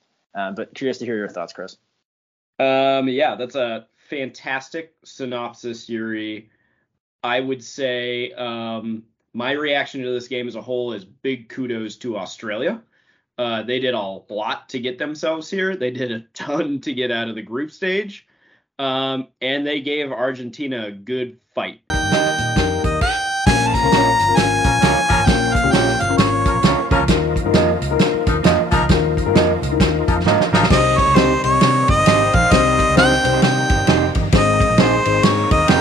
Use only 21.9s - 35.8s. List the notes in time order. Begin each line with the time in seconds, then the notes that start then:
Already playing: D#3 G3 A#3 D#4 G4 A#4 G5
21.94 kick, closed hi-hat, muted conga
22.03 G2
22.11 D#4 G4 A#4 D#5, snare, closed hi-hat, high conga
22.25 muted fingered electric bass stroke, snare
22.38 A#2, closed hi-hat, low conga
22.56 F2 D#4 G4 A#4, kick, snare, closed hi-hat
22.84 D#2 D#5, kick, closed hi-hat, muted conga, low conga
23.01 G5, kick, crash
23.46 A#1 A#2 F3 A#3 C#4 F4 A#4 G#5, kick, snare, crash
23.67 A5
23.74 A#5, kick, closed hi-hat, muted conga
23.83 C#2 C#4 F4 A#4
23.92 A#1 C#4 F4 A#4 C#5, snare, closed hi-hat, high conga
24.19 G1, closed hi-hat
24.28 C4 F4 A#4
24.33 G#1 C#4 G#5, closed hi-hat
24.37 snare
24.63 A#1 F3 A#3 C#4 A#4, kick, closed hi-hat, muted conga, low conga
24.81 C#2 F3 A#3 C#4 F4 A#4 C#5, snare, closed hi-hat, high conga
24.98 high conga
25.08 G1 F3 A#3 C#4 A#4, kick, closed hi-hat, high conga
25.18 G#1
25.26 A#1 A#2 C#4 F4 A#4 G5, kick, snare, closed hi-hat
25.54 F5, kick, closed hi-hat, muted conga
25.64 C#2 C#4 F4 G4
25.72 A#1 C#4 F4 A#4 C#5 G5, snare, closed hi-hat, high conga
25.88 snare
26.00 G1 F5, closed hi-hat, low conga
26.09 C#4 F4 A#4
26.17 G#1 C#5, snare, closed hi-hat
26.45 F3 A#3 C#4 A#4, kick, closed hi-hat, muted conga
26.54 A#1
26.62 C#2 F3 A#3 C#4 F4 A#4 C#5, snare, closed hi-hat, high conga
26.77 high conga
26.91 C2 F3 A#3 C#4 F4 A#4 C#5, kick, closed hi-hat, high conga
26.99 C#2
27.08 D#2 D#3 A#3 D#4 F4 A#4, kick, snare, closed hi-hat
27.36 kick, closed hi-hat, muted conga
27.45 G2 D#4 F4 A#4
27.54 F2 A#3 F4 A#4 D#5, snare, closed hi-hat, high conga
27.82 C#2, closed hi-hat
27.91 D#4 F4 A#4
27.99 snare, closed hi-hat
28.14 muted fingered electric bass stroke
28.26 D#2 F3 A#3 D#4 A#4, kick, closed hi-hat, muted conga, low conga
28.43 F2 F3 A#3 D#4 F4 A#4 D#5, snare, closed hi-hat, high conga
28.59 high conga
28.71 C2 F3 A#3 D#4 A#4, kick, closed hi-hat, high conga
28.82 C#2
28.89 D#2 D#3 D#4 F4 A#4, kick, snare, closed hi-hat
29.17 kick, closed hi-hat, muted conga
29.26 G2 D#4 F4 A#4
29.34 F2 A#3 F4 A#4 D#5, snare, closed hi-hat, high conga
29.62 C#2, closed hi-hat, low conga
29.72 D#4 E4 A#4
29.77 D#2 F4, kick, snare, closed hi-hat
30.07 F2 F3 A#3 D#4 A#4, kick, closed hi-hat, muted conga
30.25 G#2 F3 A#3 D#4 F4 A#4 D#5, snare, high conga
30.39 snare, high conga
30.52 G#1 F3 A#3 D#4 A#4, snare, high conga
30.61 A#1, snare
30.69 C2 C3 D#3 G3 C4 D#4 G4 C5 D#5, kick, snare, crash
30.98 C#5, kick, ride, muted conga
31.07 C#2
31.15 C4 D#4 G4 C5, snare, ride, high conga
31.43 C2 C3 D#4 G4 C#5 D#5, ride
31.60 C3 G3 C4 D#4 C5, snare, ride
31.88 G1 D#5, kick, ride, muted conga, low conga
32.05 G#1 C4 D#4 G4 C5, snare, ride, high conga
32.33 A#1 F5, kick, ride, high conga
32.51 C2 C3 C4 D#4 G4 C5 D#5, kick, snare, ride
32.79 kick, ride, muted conga
32.89 C#2
32.96 C4 D#4 G4 C5 G5, snare, ride, high conga
33.12 snare
33.24 C2 C4 D#4 G4 C5, ride, low conga
33.33 C4 D#4 G4 C5
33.42 C3 G5, snare, ride
33.70 G1, kick, ride, muted conga
33.87 F1 C4 D#4 G4 C5, snare, ride, high conga
34.15 G1, kick, ride, high conga
34.32 G#1 G#2 D#3 G#3 C4 D#4 G#4 C5, kick, snare, ride
34.37 D#5
34.60 kick, ride, muted conga
34.70 A#1
34.78 C4 D#4 G#4 C5, snare, ride, high conga
35.05 G#1 C4 D#4 G#4 C5, ride
35.23 G#2 D#3 A#3 C4 A#4 C#5, snare, ride
35.51 D#2 D#5, kick, ride, muted conga, low conga
35.68 F1 C4 D#4 G#4 C5 G5, snare, ride, high conga